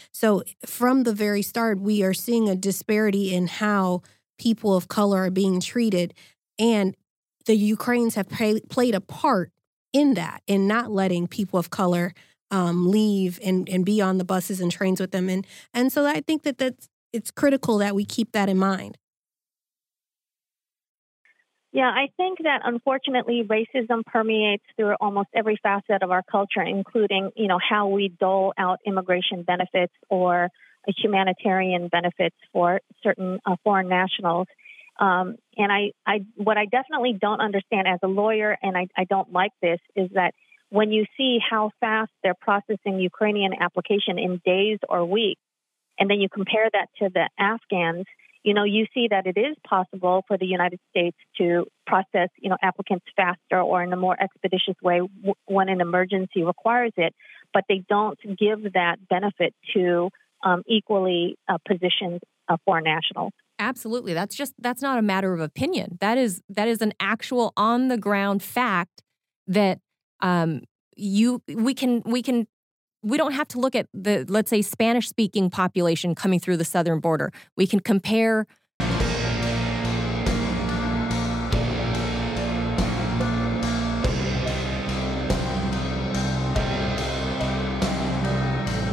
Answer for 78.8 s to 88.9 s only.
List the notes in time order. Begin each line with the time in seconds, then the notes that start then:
Already playing: A#1 A#3 C4 F4 C5
78.83 A#2 F3
78.90 A#2 F3, snare
78.99 A#1 A#2 F3 A#3 A#4, kick, crash
79.42 A#3 D5, ride
79.84 A#1 F3, ride
80.26 A#1 A#3 A#4, kick, snare, ride
80.69 D4, ride
81.10 A#1 A#3, ride
81.51 A#1 A#2 F3 A#3 D5, kick, ride
81.94 A#3, ride
82.36 A#1 F3 D5, ride
82.78 A#1 A#3, kick, snare, ride
83.20 D4 C5, ride
83.62 A#1 A#3, ride
84.03 C2 C3 G3 C4 C5, kick, crash
84.45 C4 D#5, ride
84.88 C2 G3, ride
85.30 C2 C4 C5, kick, snare, ride
85.72 D#4, ride
86.14 C2 C4, ride
86.55 C2 C3 G3 C4 D#5, kick, ride
86.98 C4, ride
87.40 C2 G3 D#5, ride
87.82 C2 C4, snare, ride
88.24 D#4 D5, ride
88.65 A1 C4, ride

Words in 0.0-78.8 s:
So from the very start, we are seeing a disparity in how people of color are being treated. And the Ukrainians have pay, played a part in that, in not letting people of color um, leave and, and be on the buses and trains with them. And, and so I think that that's, it's critical that we keep that in mind. Yeah, I think that unfortunately racism permeates through almost every facet of our culture, including, you know, how we dole out immigration benefits or humanitarian benefits for certain uh, foreign nationals. Um, and I, I, what I definitely don't understand as a lawyer, and I, I don't like this, is that when you see how fast they're processing Ukrainian application in days or weeks, and then you compare that to the Afghans, you know, you see that it is possible for the United States to process, you know, applicants faster or in a more expeditious way when an emergency requires it, but they don't give that benefit to um, equally uh, positioned uh, foreign nationals. Absolutely, that's just that's not a matter of opinion. That is that is an actual on the ground fact that um, you we can we can we don't have to look at the let's say Spanish speaking population coming through the southern border. We can compare